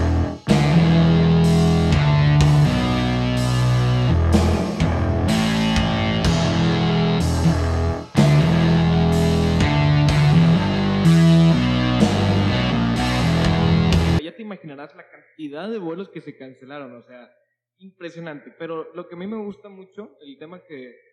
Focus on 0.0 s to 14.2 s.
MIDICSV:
0, 0, Header, 1, 4, 480
1, 0, Start_track
1, 0, Key_signature, 1, "minor"
1, 0, Tempo, 960000
1, 1202, Time_signature, 4, 2, 24, 8
1, 7094, End_track
2, 0, Start_track
2, 0, Title_t, "Distorted electric guitar"
2, 0, Program_c, 0, 30
2, 0, Note_on_c, 0, 40, 77
2, 76, Note_off_c, 0, 40, 0
2, 244, Note_on_c, 0, 50, 108
2, 356, Note_off_c, 0, 50, 0
2, 366, Note_on_c, 0, 40, 99
2, 956, Note_off_c, 0, 40, 0
2, 961, Note_on_c, 0, 50, 118
2, 1314, Note_off_c, 0, 50, 0
2, 1326, Note_on_c, 0, 47, 115
2, 2036, Note_off_c, 0, 47, 0
2, 2041, Note_on_c, 0, 40, 69
2, 2233, Note_off_c, 0, 40, 0
2, 2404, Note_on_c, 0, 40, 72
2, 2594, Note_off_c, 0, 40, 0
2, 2639, Note_on_c, 0, 45, 103
2, 3113, Note_off_c, 0, 45, 0
2, 3121, Note_on_c, 0, 40, 105
2, 3594, Note_off_c, 0, 40, 0
2, 3605, Note_on_c, 0, 40, 74
2, 3717, Note_off_c, 0, 40, 0
2, 3723, Note_on_c, 0, 40, 77
2, 3914, Note_off_c, 0, 40, 0
2, 4087, Note_on_c, 0, 50, 107
2, 4197, Note_off_c, 0, 50, 0
2, 4203, Note_on_c, 0, 40, 98
2, 4795, Note_off_c, 0, 40, 0
2, 4802, Note_on_c, 0, 50, 104
2, 5035, Note_off_c, 0, 50, 0
2, 5042, Note_on_c, 0, 50, 114
2, 5155, Note_off_c, 0, 50, 0
2, 5167, Note_on_c, 0, 40, 99
2, 5277, Note_off_c, 0, 40, 0
2, 5284, Note_on_c, 0, 43, 119
2, 5516, Note_off_c, 0, 43, 0
2, 5527, Note_on_c, 0, 52, 114
2, 5757, Note_off_c, 0, 52, 0
2, 5767, Note_on_c, 0, 47, 120
2, 5998, Note_off_c, 0, 47, 0
2, 6005, Note_on_c, 0, 43, 100
2, 6237, Note_off_c, 0, 43, 0
2, 6247, Note_on_c, 0, 47, 111
2, 6358, Note_off_c, 0, 47, 0
2, 6363, Note_on_c, 0, 46, 108
2, 6476, Note_off_c, 0, 46, 0
2, 6484, Note_on_c, 0, 47, 110
2, 6596, Note_off_c, 0, 47, 0
2, 6602, Note_on_c, 0, 40, 103
2, 6955, Note_off_c, 0, 40, 0
2, 6964, Note_on_c, 0, 40, 118
2, 7094, Note_off_c, 0, 40, 0
2, 7094, End_track
3, 0, Start_track
3, 0, Title_t, "Fingered electric bass"
3, 0, Program_c, 1, 33
3, 0, Note_on_c, 1, 28, 93
3, 108, Note_off_c, 1, 28, 0
3, 243, Note_on_c, 1, 38, 99
3, 354, Note_off_c, 1, 38, 0
3, 364, Note_on_c, 1, 28, 97
3, 942, Note_off_c, 1, 28, 0
3, 961, Note_on_c, 1, 38, 95
3, 1301, Note_off_c, 1, 38, 0
3, 1324, Note_on_c, 1, 35, 101
3, 2022, Note_off_c, 1, 35, 0
3, 2044, Note_on_c, 1, 28, 97
3, 2266, Note_off_c, 1, 28, 0
3, 2404, Note_on_c, 1, 28, 77
3, 2626, Note_off_c, 1, 28, 0
3, 2640, Note_on_c, 1, 33, 86
3, 3101, Note_off_c, 1, 33, 0
3, 3123, Note_on_c, 1, 28, 94
3, 3582, Note_off_c, 1, 28, 0
3, 3604, Note_on_c, 1, 28, 93
3, 3714, Note_off_c, 1, 28, 0
3, 3730, Note_on_c, 1, 28, 88
3, 3949, Note_off_c, 1, 28, 0
3, 4086, Note_on_c, 1, 38, 100
3, 4195, Note_off_c, 1, 38, 0
3, 4203, Note_on_c, 1, 28, 95
3, 4783, Note_off_c, 1, 28, 0
3, 4803, Note_on_c, 1, 38, 86
3, 5026, Note_off_c, 1, 38, 0
3, 5044, Note_on_c, 1, 38, 102
3, 5155, Note_off_c, 1, 38, 0
3, 5162, Note_on_c, 1, 28, 91
3, 5274, Note_off_c, 1, 28, 0
3, 5284, Note_on_c, 1, 31, 95
3, 5506, Note_off_c, 1, 31, 0
3, 5522, Note_on_c, 1, 40, 101
3, 5746, Note_off_c, 1, 40, 0
3, 5763, Note_on_c, 1, 35, 92
3, 5986, Note_off_c, 1, 35, 0
3, 6006, Note_on_c, 1, 31, 109
3, 6227, Note_off_c, 1, 31, 0
3, 6245, Note_on_c, 1, 35, 107
3, 6355, Note_off_c, 1, 35, 0
3, 6366, Note_on_c, 1, 34, 89
3, 6476, Note_off_c, 1, 34, 0
3, 6486, Note_on_c, 1, 35, 100
3, 6596, Note_off_c, 1, 35, 0
3, 6608, Note_on_c, 1, 28, 106
3, 6945, Note_off_c, 1, 28, 0
3, 6963, Note_on_c, 1, 28, 90
3, 7094, Note_off_c, 1, 28, 0
3, 7094, End_track
4, 0, Start_track
4, 0, Title_t, "Drums"
4, 243, Note_on_c, 9, 46, 56
4, 250, Note_on_c, 9, 38, 113
4, 293, Note_off_c, 9, 46, 0
4, 300, Note_off_c, 9, 38, 0
4, 719, Note_on_c, 9, 46, 61
4, 769, Note_off_c, 9, 46, 0
4, 962, Note_on_c, 9, 36, 98
4, 1012, Note_off_c, 9, 36, 0
4, 1203, Note_on_c, 9, 36, 116
4, 1205, Note_on_c, 9, 46, 73
4, 1253, Note_off_c, 9, 36, 0
4, 1255, Note_off_c, 9, 46, 0
4, 1683, Note_on_c, 9, 46, 69
4, 1733, Note_off_c, 9, 46, 0
4, 2162, Note_on_c, 9, 46, 66
4, 2168, Note_on_c, 9, 38, 112
4, 2212, Note_off_c, 9, 46, 0
4, 2218, Note_off_c, 9, 38, 0
4, 2401, Note_on_c, 9, 36, 77
4, 2451, Note_off_c, 9, 36, 0
4, 2641, Note_on_c, 9, 46, 68
4, 2691, Note_off_c, 9, 46, 0
4, 2882, Note_on_c, 9, 36, 98
4, 2932, Note_off_c, 9, 36, 0
4, 3123, Note_on_c, 9, 36, 120
4, 3125, Note_on_c, 9, 49, 106
4, 3173, Note_off_c, 9, 36, 0
4, 3175, Note_off_c, 9, 49, 0
4, 3600, Note_on_c, 9, 46, 64
4, 3650, Note_off_c, 9, 46, 0
4, 4082, Note_on_c, 9, 46, 67
4, 4089, Note_on_c, 9, 38, 109
4, 4132, Note_off_c, 9, 46, 0
4, 4139, Note_off_c, 9, 38, 0
4, 4560, Note_on_c, 9, 46, 62
4, 4610, Note_off_c, 9, 46, 0
4, 4803, Note_on_c, 9, 36, 92
4, 4853, Note_off_c, 9, 36, 0
4, 5042, Note_on_c, 9, 46, 67
4, 5043, Note_on_c, 9, 36, 119
4, 5092, Note_off_c, 9, 46, 0
4, 5093, Note_off_c, 9, 36, 0
4, 5523, Note_on_c, 9, 46, 64
4, 5573, Note_off_c, 9, 46, 0
4, 6000, Note_on_c, 9, 46, 61
4, 6006, Note_on_c, 9, 38, 124
4, 6050, Note_off_c, 9, 46, 0
4, 6056, Note_off_c, 9, 38, 0
4, 6479, Note_on_c, 9, 46, 70
4, 6529, Note_off_c, 9, 46, 0
4, 6723, Note_on_c, 9, 36, 92
4, 6773, Note_off_c, 9, 36, 0
4, 6962, Note_on_c, 9, 46, 67
4, 6963, Note_on_c, 9, 36, 126
4, 7012, Note_off_c, 9, 46, 0
4, 7013, Note_off_c, 9, 36, 0
4, 7094, End_track
0, 0, End_of_file